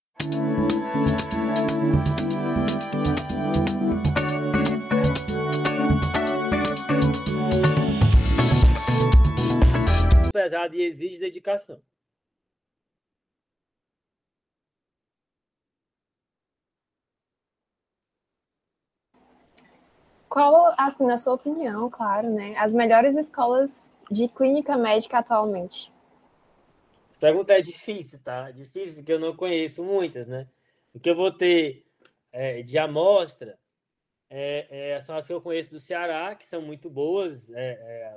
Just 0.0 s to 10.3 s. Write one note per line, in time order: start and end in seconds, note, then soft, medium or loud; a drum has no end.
0.19 0.54 D3 medium
0.19 0.54 A3 medium
0.19 0.54 C#4 medium
0.19 3.88 E4 medium
0.19 0.55 E4 medium
0.19 1.92 B4 medium
0.19 1.92 C#5 medium
0.19 1.92 A5 medium
0.19 kick medium
0.19 closed hi-hat medium
0.32 closed hi-hat medium
0.57 0.78 D3 medium
0.57 0.78 A3 medium
0.57 0.78 C#4 medium
0.57 0.78 E4 medium
0.57 high conga medium
0.70 kick loud
0.70 closed hi-hat medium
0.94 1.15 D3 medium
0.94 1.15 A3 medium
0.94 1.15 C#4 medium
0.94 1.15 A4 loud
1.06 closed hi-hat medium
1.06 low conga medium
1.18 kick loud
1.18 closed hi-hat medium
1.31 1.78 D3 medium
1.31 1.78 A3 medium
1.31 1.79 C#4 medium
1.31 1.79 E4 medium
1.31 closed hi-hat soft
1.31 high conga medium
1.56 closed hi-hat medium
1.68 kick loud
1.68 closed hi-hat medium
1.81 1.92 D3 medium
1.81 1.92 A3 medium
1.81 1.92 C#4 medium
1.81 1.92 E4 medium
1.94 3.90 D5 medium
1.94 3.90 G5 medium
1.94 high conga medium
1.94 low conga medium
2.06 closed hi-hat medium
2.06 low conga medium
2.18 2.53 D3 medium
2.18 2.53 G3 medium
2.18 2.53 B3 medium
2.18 2.53 E4 medium
2.18 kick loud
2.18 closed hi-hat medium
2.30 closed hi-hat medium
2.56 2.76 D3 medium
2.56 2.76 G3 medium
2.56 2.77 B3 medium
2.56 2.77 E4 medium
2.56 high conga medium
2.68 kick loud
2.68 closed hi-hat medium
2.81 closed hi-hat soft
2.92 3.13 D3 medium
2.92 3.13 G3 medium
2.92 3.14 B3 medium
2.92 3.14 G4 loud
2.92 kick medium
3.05 closed hi-hat medium
3.05 low conga medium
3.17 kick loud
3.17 closed hi-hat medium
3.29 3.77 D3 medium
3.29 3.77 G3 medium
3.29 3.77 B3 medium
3.29 3.77 E4 medium
3.29 closed hi-hat soft
3.29 high conga medium
3.54 closed hi-hat medium
3.54 low conga medium
3.67 kick loud
3.67 closed hi-hat medium
3.80 3.91 D3 medium
3.80 3.91 G3 medium
3.80 3.91 B3 medium
3.80 3.91 E4 medium
3.92 8.09 F#5 medium
3.92 8.10 C#6 medium
3.92 high conga medium
4.05 closed hi-hat soft
4.05 low conga medium
4.16 4.51 D3 medium
4.16 4.51 A3 medium
4.16 4.35 D4 loud
4.16 4.35 F#4 medium
4.16 4.51 F#4 medium
4.16 4.36 C#5 loud
4.16 4.51 C#5 medium
4.16 kick loud
4.16 closed hi-hat medium
4.28 closed hi-hat soft
4.54 4.75 D3 medium
4.54 4.75 A3 medium
4.54 4.75 C#4 medium
4.54 4.72 D4 medium
4.54 4.73 F#4 medium
4.54 4.75 F#4 medium
4.54 4.73 C#5 medium
4.54 high conga medium
4.65 kick loud
4.65 closed hi-hat medium
4.91 5.12 D3 medium
4.91 5.12 A3 medium
4.91 5.12 C#4 medium
4.91 5.03 D4 medium
4.91 5.04 F#4 medium
4.91 5.12 B4 loud
4.91 5.04 C#5 medium
5.04 closed hi-hat medium
5.04 low conga medium
5.15 muted clean electric guitar stroke soft
5.15 kick loud
5.15 closed hi-hat medium
5.28 5.75 D3 medium
5.28 5.75 A3 medium
5.28 5.76 F#4 medium
5.28 closed hi-hat soft
5.28 high conga medium
5.52 muted clean electric guitar stroke soft
5.52 closed hi-hat medium
5.65 5.84 D4 medium
5.65 5.84 F#4 medium
5.65 5.84 C#5 medium
5.65 kick loud
5.65 closed hi-hat medium
5.78 5.91 D3 medium
5.78 5.91 A3 medium
5.78 5.91 C#4 medium
5.78 5.91 F#4 medium
5.90 high conga loud
5.90 low conga medium
6.02 muted clean electric guitar stroke soft
6.02 closed hi-hat soft
6.02 low conga medium
6.14 6.49 D3 medium
6.14 6.50 A3 medium
6.14 6.34 D4 loud
6.14 6.34 F#4 medium
6.14 6.50 F#4 medium
6.14 6.50 C#5 medium
6.14 6.34 E5 loud
6.14 kick loud
6.14 closed hi-hat medium
6.27 closed hi-hat medium
6.52 6.73 D3 medium
6.52 6.73 A3 medium
6.52 6.73 C#4 medium
6.52 6.71 D4 medium
6.52 6.71 F#4 medium
6.52 6.74 F#4 medium
6.52 6.71 D5 medium
6.52 high conga medium
6.65 kick loud
6.65 closed hi-hat medium
6.77 closed hi-hat soft
6.89 7.10 D3 medium
6.89 7.10 A3 medium
6.89 7.11 C#4 medium
6.89 7.02 D4 medium
6.89 7.02 F#4 medium
6.89 7.11 B4 loud
6.89 7.02 C#5 medium
6.89 kick medium
7.02 closed hi-hat medium
7.02 low conga medium
7.14 muted clean electric guitar stroke soft
7.14 closed hi-hat medium
7.14 reverse cymbal medium
7.26 7.73 D3 medium
7.26 7.74 A3 medium
7.26 7.74 F#4 medium
7.26 7.74 C#5 medium
7.26 closed hi-hat soft
7.26 high conga medium
7.51 muted clean electric guitar stroke soft
7.51 closed hi-hat medium
7.51 low conga medium
7.63 7.82 D4 medium
7.63 7.83 F#4 medium
7.63 7.83 C#5 medium
7.63 closed hi-hat medium
7.63 high tom medium
7.76 7.89 D3 medium
7.76 7.89 A3 medium
7.76 7.89 C#4 medium
7.76 7.90 F#4 loud
7.76 high tom medium
7.88 high conga medium
8.01 muted clean electric guitar stroke soft
8.01 closed hi-hat soft
8.01 mid tom medium
8.01 low conga medium
8.13 8.33 B1 medium
8.13 8.48 D3 medium
8.13 8.48 A3 medium
8.13 8.48 C#4 medium
8.13 10.31 E4 medium
8.13 8.48 E4 medium
8.13 9.85 A5 medium
8.13 9.85 C#6 medium
8.13 kick loud
8.13 closed hi-hat medium
8.13 crash loud
8.26 closed hi-hat medium
8.38 8.48 B2 medium
8.38 8.51 D4 medium
8.38 8.51 E4 medium
8.38 8.51 A4 medium
8.38 8.51 C#5 loud
8.38 open hi-hat loud
8.38 high conga medium
8.50 8.60 B2 loud
8.50 8.71 D3 medium
8.50 8.71 A3 medium
8.50 8.72 C#4 medium
8.50 8.72 E4 medium
8.50 low conga medium
8.63 8.72 B1 medium
8.63 muted clean electric guitar stroke soft
8.63 kick loud
8.63 snare loud
8.75 muted clean electric guitar stroke medium
8.75 open hi-hat medium
8.87 8.97 B2 medium
8.87 9.08 D3 medium
8.87 9.08 A3 medium
8.87 9.09 C#4 medium
8.87 9.09 A4 loud
8.87 muted clean electric guitar stroke loud
8.87 open hi-hat loud
9.00 9.10 B2 medium
9.00 muted clean electric guitar stroke soft
9.00 closed hi-hat medium
9.12 9.23 B1 medium
9.12 kick loud
9.12 closed hi-hat medium
9.24 9.71 D3 medium
9.24 9.72 A3 medium
9.24 9.72 E4 medium
9.24 closed hi-hat medium
9.24 low conga medium
9.37 9.47 B2 medium
9.37 open hi-hat loud
9.37 high conga medium
9.50 9.59 B2 loud
9.50 closed hi-hat medium
9.62 9.81 B1 loud
9.62 kick loud
9.62 snare loud
9.62 closed hi-hat medium
9.74 9.85 D3 medium
9.74 9.86 A3 medium
9.74 9.86 C#4 medium
9.74 9.87 D4 medium
9.74 9.85 E4 medium
9.74 9.86 E4 loud
9.74 9.86 A4 medium
9.74 9.87 C#5 medium
9.86 9.96 E1 loud
9.86 10.26 E4 medium
9.86 10.27 G4 medium
9.86 10.27 D5 medium
9.86 10.31 G5 medium
9.86 open hi-hat loud
9.99 10.09 E1 medium
9.99 closed hi-hat soft
10.11 10.31 E2 loud
10.11 10.31 D3 medium
10.11 10.31 G3 medium
10.11 10.31 B3 medium
10.11 10.31 E4 medium
10.11 kick loud
10.11 closed hi-hat medium
10.24 closed hi-hat medium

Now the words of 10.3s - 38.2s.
pesada e exige dedicação. Qual, assim, na sua opinião, claro, né, as melhores escolas de clínica médica atualmente? Essa pergunta é difícil, tá? Difícil porque eu não conheço muitas, né? O que eu vou ter é, de amostra é, é, são as que eu conheço do Ceará, que são muito boas, é, é